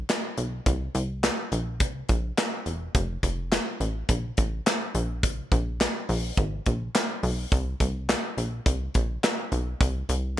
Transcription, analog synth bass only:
0.38 0.61 B1 medium
0.66 0.89 C2 loud
0.95 1.30 C2 loud
1.52 1.82 A#1 loud
1.80 2.04 C2 medium
2.09 2.32 A#1 loud
2.66 2.89 E1 medium
2.95 3.18 F1 loud
3.23 3.59 F1 loud
3.80 4.04 A1 medium
4.09 4.32 A#1 medium
4.38 4.61 A1 medium
4.95 5.41 A#1 medium
5.52 5.87 A#1 loud
6.09 6.32 A#1 loud
6.37 6.61 G#1 medium
6.66 6.90 A#1 medium
7.23 7.46 B1 medium
7.52 7.75 C2 loud
7.80 8.16 C2 loud
8.37 8.61 A#1 medium
8.66 8.89 C2 loud
8.95 9.18 A#1 medium
9.52 9.75 B1 loud
9.81 10.04 C2 loud
10.09 10.39 C2 loud

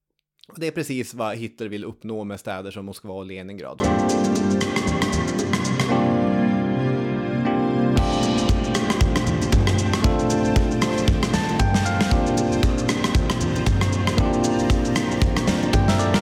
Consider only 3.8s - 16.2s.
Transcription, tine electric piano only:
3.80 5.86 A#3 medium
3.80 5.87 C4 medium
3.80 3.98 A4 medium
3.80 3.98 D5 medium
3.84 5.87 D4 medium
3.84 5.87 F4 medium
3.84 5.88 G4 medium
5.89 7.42 A#3 medium
5.89 7.42 C4 medium
5.89 7.43 D4 medium
5.89 7.43 F4 medium
5.89 7.43 G4 medium
7.45 7.97 A#3 medium
7.45 7.96 C4 medium
7.45 7.96 D4 medium
7.45 7.97 F4 medium
7.45 7.98 G4 medium
7.96 10.00 A3 medium
7.96 10.00 C4 medium
7.96 10.00 D4 medium
7.96 10.01 F4 medium
7.96 10.01 G4 medium
10.03 12.07 A3 medium
10.03 12.07 C4 medium
10.03 12.07 D4 medium
10.03 12.08 F4 medium
10.03 12.08 A4 medium
11.34 11.58 A5 medium
11.60 11.84 G5 medium
11.85 12.09 F5 medium
12.10 14.13 A#3 medium
12.10 14.14 C4 medium
12.10 14.14 D4 medium
12.10 14.15 F4 medium
12.10 14.15 G4 medium
14.17 15.44 A#3 medium
14.17 15.45 C4 medium
14.17 15.45 D4 medium
14.17 14.26 E4 medium
14.17 15.46 G4 medium
14.25 15.46 F4 medium
15.47 16.21 A#3 medium
15.47 16.21 C4 soft
15.47 16.21 D4 soft
15.47 15.74 F4 soft
15.47 15.74 A#4 medium
15.73 15.88 D5 medium
15.73 15.88 G5 medium
15.88 15.99 A#4 medium
15.88 15.99 E5 medium
15.99 16.14 A4 medium
15.99 16.14 D5 medium
16.14 16.21 F4 medium
16.14 16.21 A#4 medium

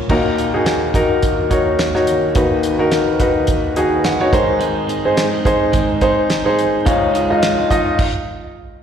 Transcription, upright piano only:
0.00 0.10 A#2 soft
0.00 0.11 F3 soft
0.00 0.12 C#4 medium
0.10 2.31 D#2 medium
0.10 2.32 A#2 medium
0.10 0.40 D#4 medium
0.10 0.40 F#4 medium
0.10 0.40 A#4 medium
0.54 0.83 D#4 medium
0.54 0.83 F#4 medium
0.54 0.83 G#4 medium
0.94 1.35 D#4 medium
0.94 1.35 F#4 medium
0.94 1.36 A#4 medium
1.50 1.80 D#4 medium
1.50 1.80 F#4 medium
1.50 1.81 C#5 medium
1.95 2.24 D#4 medium
1.95 2.24 F#4 medium
1.95 2.24 C#5 medium
2.35 4.29 D#2 medium
2.35 4.29 D#3 medium
2.35 2.65 D#4 medium
2.35 2.65 F#4 medium
2.35 2.65 B4 medium
2.79 3.09 D#4 medium
2.79 3.09 F#4 medium
2.79 3.09 A#4 medium
3.20 3.61 D#4 medium
3.20 3.61 F#4 medium
3.20 3.61 B4 medium
3.77 4.06 D#4 medium
3.77 4.06 F#4 medium
3.77 4.06 G#4 medium
3.77 4.03 D#5 medium
4.05 4.31 F#5 medium
4.20 4.31 D#4 medium
4.20 4.33 F#4 medium
4.20 4.33 C#5 medium
4.33 6.54 G#2 medium
4.33 6.54 D#3 medium
4.33 4.89 D#4 medium
4.33 4.89 G#4 medium
4.33 4.89 C5 medium
4.33 4.59 A#5 medium
5.05 5.35 D#4 medium
5.05 5.35 G#4 medium
5.05 5.35 C5 medium
5.45 5.86 D#4 medium
5.45 5.86 G#4 medium
5.45 5.86 C5 medium
6.01 6.31 D#4 medium
6.01 6.32 G#4 medium
6.01 6.32 C5 medium
6.45 6.75 D#4 medium
6.45 6.75 G#4 medium
6.45 6.75 C5 medium
6.86 7.95 C#2 medium
6.86 7.95 G#2 medium
6.86 7.16 D#4 medium
6.86 7.16 F4 medium
6.86 7.16 C#5 medium
7.30 7.60 D#4 medium
7.30 7.60 F4 medium
7.30 7.60 D#5 medium
7.70 7.99 D#4 medium
7.70 7.99 F4 medium
7.70 7.99 D#5 medium

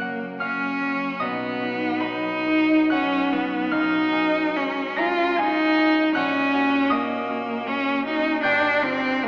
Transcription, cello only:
0.00 0.37 A#3 medium
0.41 1.23 C#4 medium
1.21 2.02 B3 medium
2.01 2.91 D#4 medium
2.92 3.34 C#4 medium
3.33 3.74 B3 medium
3.72 4.58 D#4 medium
4.56 5.01 C#4 medium
4.99 5.40 F4 medium
5.39 6.14 D#4 loud
6.15 6.94 C#4 medium
6.92 7.69 A#3 medium
7.67 8.05 C#4 medium
8.06 8.42 D#4 medium
8.43 8.84 D4 medium
8.82 9.24 C4 loud
9.23 9.27 A#3 medium

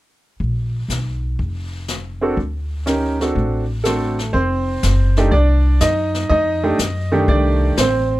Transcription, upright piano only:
2.21 2.35 C4 soft
2.21 2.36 D4 soft
2.21 2.36 F#4 soft
2.21 2.36 A4 medium
2.86 3.16 C#4 soft
2.86 3.17 D#4 soft
2.86 3.17 G4 soft
2.86 3.17 A#4 medium
3.20 3.63 C4 soft
3.20 3.63 D4 soft
3.20 3.63 F#4 soft
3.20 3.63 A4 soft
3.84 4.31 A3 soft
3.84 4.15 C4 soft
3.84 4.15 D4 soft
3.84 4.16 F#4 soft
3.84 4.35 A4 medium
3.84 4.16 C5 soft
4.33 5.28 C4 medium
4.33 5.28 C5 medium
5.17 5.31 A3 medium
5.17 5.31 D4 soft
5.17 5.31 D#4 medium
5.17 5.32 G4 medium
5.31 5.78 D4 medium
5.31 5.82 D5 medium
5.81 6.27 D#4 medium
5.81 6.28 D#5 medium
6.29 6.62 D#4 medium
6.29 7.24 D#5 medium
6.63 6.78 A3 medium
6.63 6.78 D4 medium
6.63 6.78 D#4 medium
6.63 6.78 G4 medium
7.12 7.74 D#3 medium
7.12 7.74 A3 medium
7.12 7.28 D4 medium
7.12 7.74 G4 medium
7.29 7.75 D4 medium
7.29 7.79 D5 medium
7.78 8.20 C4 medium
7.78 8.20 C5 medium

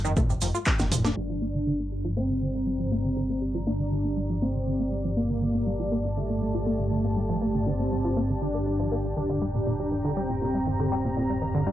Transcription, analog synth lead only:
1.17 2.07 D4 loud
2.17 3.57 C4 loud
3.67 4.32 D4 loud
4.42 5.07 C4 loud
5.17 6.07 A#3 loud
6.17 7.68 A3 loud
7.67 8.32 C4 loud
8.42 9.07 D4 loud
9.17 10.18 D4 loud
10.17 11.57 C4 loud
11.67 11.72 D4 loud

